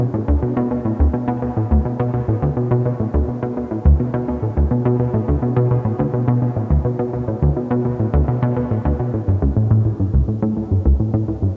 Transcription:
synth arpeggio sound
0.14 A2
0.28 D2
0.42 B2
0.57 B2
0.71 B2
0.85 A2
0.99 D2
1.14 B2
1.28 B2
1.42 B2
1.57 A2
1.71 D2
1.85 B2
2.00 B2
2.14 B2
2.28 A2
2.42 D2
2.57 B2
2.71 B2
2.85 B2
3.00 A2
3.14 D2
3.28 B2
3.43 B2
3.57 B2
3.71 A2
3.85 D2
4.00 B2
4.14 B2
4.28 B2
4.42 A2
4.57 D2
4.71 B2
4.85 B2
5.00 B2
5.14 A2
5.28 D2
5.42 B2
5.57 B2
5.71 B2
5.85 A2
5.99 D2
6.14 B2
6.28 B2
6.42 B2
6.56 A2
6.70 D2
6.85 B2
6.99 B2
7.13 B2
7.28 A2
7.42 D2
7.57 B2
7.71 B2
7.85 B2
7.99 A2
8.14 D2
8.28 B2
8.42 B2
8.57 B2
8.71 A2
8.85 D2
8.99 B2
9.14 A2
9.28 G2
9.42 C#2
9.56 A2
9.71 A2
9.85 A2
10.00 G2
10.14 C#2
10.28 A2
10.42 A2
10.57 A2
10.71 G2
10.85 C#2
11.00 A2
11.14 A2
11.28 A2
11.42 G2

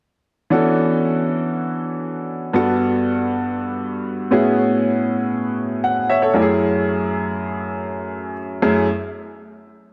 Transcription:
grand piano
0.50 E3 B3 C#4 D4 F#4 A4
2.53 G2 B3 D4 F#4 A4
4.31 A2 B3 C#4 E4 F#4 G#4
5.84 F#5
6.09 C#5 E5
6.22 A4 C#5
6.34 F#2 A3 C#4 E4 G4
6.42 G#4
8.62 F#2 A3 C#4 E4 G#4

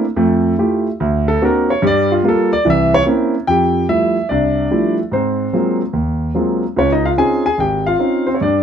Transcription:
grand piano
0.16 F2 A3
0.58 A3 E4 F4 G4
1.00 D2
1.28 A4
1.41 A#3 C4 D4 F#4 A#4
1.70 C#5
1.82 G2 G3
1.87 D5
2.12 F4
2.24 G3 A#3 F4
2.28 A4
2.53 D5
2.65 C2 E3
2.70 E5
2.94 C#5
3.06 A#3 C4 C#4 E4
3.47 F2 G4 G5
3.89 F3 G3 A3 E4 E5
4.29 C2 D4 D5
4.71 F3 G3 A3 E4
5.12 G#2 C4 C5
5.53 F#3 G#3 A#3 C4 F4
5.93 D#2
6.34 F#3 G#3 A#3 C4 F4
6.76 C#2 C#4 C#5
6.92 D#4 D#5
7.05 F4 F5
7.17 C4 C#4 D#4 F4 G#4 G#5
7.46 G#4 G#5
7.58 G#1 G4 G5
7.86 F4 F5
7.99 C4 C#4 D#4 F4
8.27 C4 C5
8.35 C#5
8.41 G2 D4 D5

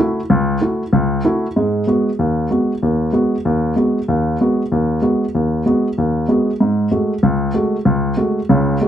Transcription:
grand piano
0.00 A3 E4 F#4
0.30 C#2
0.61 A3 E4 F#4
0.93 C#2
1.24 A3 E4 F#4
1.56 G#2 G#3
1.87 G#3 B3 F#4
2.19 D#2
2.50 G#3 B3 F#4
2.83 D#2
3.13 G#3 B3 F#4
3.45 D#2
3.76 G#3 B3 F#4
4.08 D#2
4.41 G#3 B3 F#4
4.72 D#2
5.02 G#3 B3 F#4
5.35 D#2
5.66 G#3 B3 F#4
5.98 D#2
6.29 G#3 B3 F#4
6.61 G#2
6.91 G#3 A3 F#4
7.23 C#2
7.54 G#3 A3 F#4
7.85 C#2
8.17 G#3 A3 F#4
8.49 C#2 C#3
8.81 G#3 A3 F#4

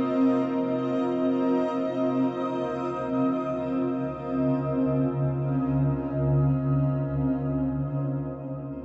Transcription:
ambient pad
Already playing: C4 F4 A#4 D#5
1.46 C#3
8.05 A#3

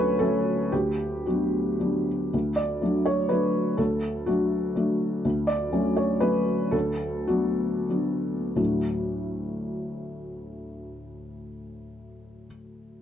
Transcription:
felt piano
Already playing: D2 F#3 A3 C#4 A4 B4 C#5
0.19 F#3 A3 C#4 A4
0.72 D2 G4
1.26 F#3 B3 D4 F#4
1.80 F#3 B3 D4
2.33 D2
2.56 D5
2.82 F#3 A3 D4
3.05 C#5
3.29 F#3 A3 D4 B4
3.77 D2 A4
4.26 F#3 A3 D4 F#4
4.76 F#3 A3 D4
5.25 D2
5.47 D5
5.72 F#3 A3 C#4
5.97 C#5
6.20 F#3 A3 C#4 B4
6.71 D2 A4
7.27 F#3 B3 D4 F#4
7.89 F#3 B3 D4
8.56 D2 A2 F#3 A3 D4 F#4

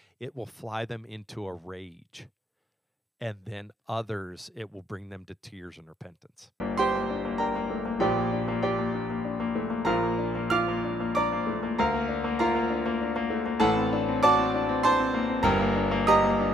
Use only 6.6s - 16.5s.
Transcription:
grand piano
Already playing: G1 G2 D4 G4 D5 G5
6.60 A#3
6.78 G4 C5 G5 C6
6.95 A#3
7.10 D4
7.25 A#3
7.38 D4 A#4 G5 A#5
7.56 A#3
7.70 A3
7.85 A#3
8.00 A#1 A#2 G4 D5 G5
8.17 A#3
8.33 D4
8.48 A#3
8.63 G4 D5 G5
8.79 A#3
8.94 D4
9.10 A#3
9.25 D4
9.40 A#3
9.55 A3
9.70 A#3
9.85 A#1 A#2 A#4 F5 A#5
10.03 A#3
10.18 D4
10.35 A#3
10.50 F4 F5 D6 F6
10.68 A#3
10.84 D4
11.00 A#3
11.15 D4 D5 A#5 D6
11.33 A#3
11.47 A3
11.63 A#3
11.78 D2 A#4 F5 A#5
11.94 A#3
12.08 D4
12.24 A#3
12.39 F4 A#4 F5 A#5
12.55 A#3
12.70 D4
12.86 A#3
13.01 D4
13.16 A#3
13.30 A3
13.46 A#3
13.60 A1 A2 A4 F#5 A5
13.76 C4
13.93 D4
14.08 C4
14.23 F#4 D5 A5 D6
14.39 C4
14.55 D4
14.69 C4
14.83 D4 C5 A5 C6
15.00 C4
15.14 A#3
15.29 C4
15.43 G1 G2 A#4 G5 A#5
15.60 A#3
15.76 D4
15.91 A#3
16.07 G4 D#5 A#5 D#6
16.24 A#3
16.40 D4

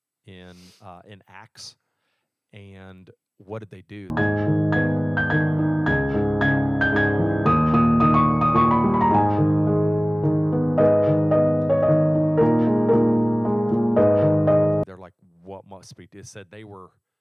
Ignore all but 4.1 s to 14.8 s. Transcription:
felt piano
4.17 G#2 G#6
4.47 D#3
4.73 B3 G#6
5.17 G6
5.30 D#3 G#6
5.59 D#4
5.86 C#2 G#6
6.14 G#2
6.41 C#3 G#6
6.81 G6
6.93 G#2 G#6
7.19 E3
7.45 D#2 D#6
7.73 A#2 D#6
8.00 D#3 D#6
8.14 C#6
8.41 D#6
8.54 A#2 C#6
8.71 B5
8.84 G3
8.94 B5
9.01 A#5
9.10 G#2 G#5
9.38 D#3
9.67 G#3
10.23 D#3
10.52 B3
10.78 G#2 B4 D#5
11.07 D#3
11.31 B3 D#5
11.69 C#5
11.83 D#5
11.88 D#3
12.15 D#4
12.38 A#2 A#4
12.43 D#4
12.67 G#3
12.89 A#4
12.93 A#2 D#4
13.45 G#3
13.71 A#2
13.96 G#2 B4 D#5
14.22 D#3
14.47 G#3 D#5

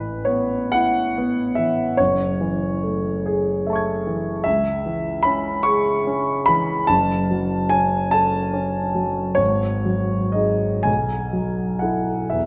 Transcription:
grand piano
Already playing: A1 E3 B4
0.25 B3 C#5
0.72 E4 F#5
1.18 B3
1.55 E3 E5
1.97 F#1 C#5
2.41 E3
2.84 A3
3.26 G#4
3.67 A3 E5 A5
3.73 C#6 G#6
4.07 E3
4.44 C#2 E5
4.86 E3
5.23 C#4 B5
5.63 G#4 C#6
6.07 C#4
6.46 E3 B5
6.87 F#1 A5
7.31 F#3
7.70 C#4 G#5
8.11 A4 A5
8.54 C#4
8.95 F#3
9.35 G#1 C#5
9.85 F#3
10.32 D#4 G#4 D#5
10.83 B1 G#5
11.33 F#3
11.79 E4 A4 F#5
12.30 E2 E5

